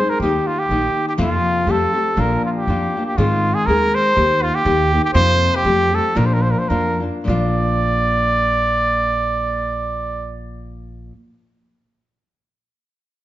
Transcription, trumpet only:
0.00 0.11 C5 medium
0.10 0.20 A#4 medium
0.21 0.48 G4 medium
0.47 0.61 F4 medium
0.59 1.08 G4 medium
1.09 1.14 G4 medium
1.21 1.72 F4 medium
1.71 2.22 A4 medium
2.20 2.45 A#4 medium
2.45 2.50 F4 medium
2.56 3.03 G4 medium
3.06 3.19 G4 medium
3.17 3.56 F4 medium
3.54 3.68 G#4 medium
3.66 3.96 A#4 medium
3.95 4.44 C5 loud
4.42 4.57 F4 medium
4.55 5.04 G4 medium
5.05 5.10 G4 medium
5.14 5.57 C5 loud
5.56 5.97 G4 loud
5.95 6.18 A4 medium
6.17 6.28 A#4 medium
6.26 6.35 C5 medium
6.34 6.44 A#4 medium
6.42 6.53 C5 medium
6.51 6.60 A#4 medium
6.59 6.70 C5 medium
6.69 7.01 A#4 medium
7.26 10.39 D5 medium

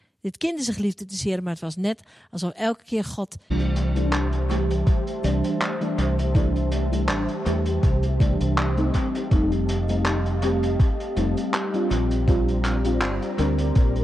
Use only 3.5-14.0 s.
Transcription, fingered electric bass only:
3.50 4.82 C2 medium
5.24 5.41 C2 medium
5.98 7.09 C2 medium
7.09 7.26 A1 loud
7.46 7.78 E2 medium
7.83 8.35 C2 medium
8.41 8.90 C2 loud
9.31 10.75 F1 loud
11.17 11.33 F1 medium
11.91 13.02 A#1 medium
13.02 13.19 G1 loud
13.39 13.70 D2 medium
13.76 14.04 A#1 medium

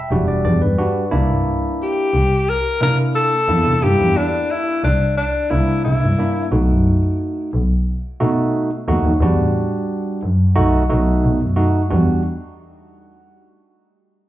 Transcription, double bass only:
0.11 0.44 E1 medium
0.45 0.60 E2 medium
0.62 1.06 G2 medium
1.12 1.27 C2 medium
1.30 1.59 G2 medium
2.13 2.43 C2 medium
2.81 3.40 C3 medium
3.47 3.63 E2 medium
3.66 3.80 C3 medium
3.83 3.97 G2 medium
3.99 4.29 E2 medium
4.83 5.13 C2 medium
5.51 5.85 C2 medium
5.85 6.00 C3 medium
6.02 6.46 G2 medium
6.52 6.66 B1 loud
6.69 6.98 F#2 medium
7.53 7.82 B1 medium
8.20 8.79 B2 loud
8.88 9.02 D#2 medium
9.05 9.19 D#2 medium
9.20 9.36 E2 loud
9.38 9.67 A2 medium
10.23 10.37 F#2 medium
10.57 10.86 B1 medium
10.91 11.23 B1 loud
11.24 11.38 B2 medium
11.41 11.85 F#2 medium
11.91 12.22 E2 loud

